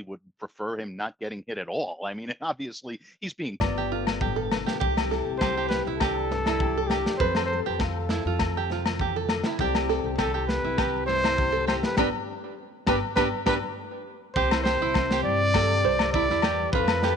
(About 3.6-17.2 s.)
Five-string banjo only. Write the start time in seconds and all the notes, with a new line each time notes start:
Already playing: F4
3.78 G4
3.92 F4
4.21 G4
4.36 A4
4.66 G4
4.80 G4
5.11 A4
5.42 G4
5.57 G4
5.87 E4
6.01 G4
6.32 muted five-string banjo stroke
6.47 E4
6.77 A4
6.91 G4
7.21 B4
7.37 A4
7.66 G4
7.81 muted five-string banjo stroke
8.10 E4
8.27 F4
8.57 G4
8.72 F4
9.01 G4
9.16 A4
9.46 E4
9.61 G4
9.89 A4
10.19 G4
10.34 G4
10.65 E4
10.78 G4
11.08 E4
11.24 E4
11.52 A4
11.67 G4
11.99 D4 G4 B4
12.88 D4 G4 B4
13.17 D4 G4 B4
13.46 D4 G4 B4
14.37 G4
14.51 E4
14.66 G4
14.82 E4
15.12 G4
15.55 A4
15.85 C5
16.15 E4
16.31 E4
16.44 G4
16.75 F4
17.04 G4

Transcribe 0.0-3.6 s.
would prefer him not getting hit at all. I mean, obviously, he's being